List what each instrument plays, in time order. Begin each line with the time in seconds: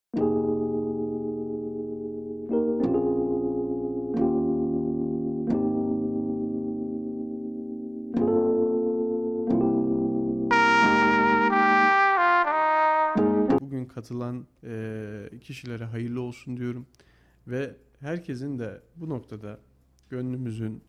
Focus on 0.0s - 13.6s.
0.14 upright bass F1, tine electric piano A#3 D#4
0.18 tine electric piano G4 G#4
2.49 tine electric piano A#3 D#4 G4 A#4
2.80 upright bass A#1, tine electric piano C4 C#4
2.85 tine electric piano F4 G4
2.94 tine electric piano G#4
4.14 upright bass D#2, tine electric piano A#3 C#4
4.19 tine electric piano F4 G4
5.47 upright bass G#1, tine electric piano A#3 C4
5.52 tine electric piano D#4 G4
8.14 upright bass G1, tine electric piano A#3 C4
8.19 tine electric piano F4 G#4
8.28 tine electric piano A4
9.47 upright bass C2, tine electric piano A#3 C4
9.52 tine electric piano E4 F4
9.61 tine electric piano G4
10.51 muted trumpet A#4
10.82 upright bass F1, tine electric piano G#3 A#3 D#4 G4
11.51 muted trumpet G4
12.17 muted trumpet F4
12.45 muted trumpet D4
12.52 muted trumpet D#4
13.15 upright bass G1, tine electric piano G#3 A#3 D#4 G#4
13.48 upright bass A#1, tine electric piano C4 C#4 F4 G#4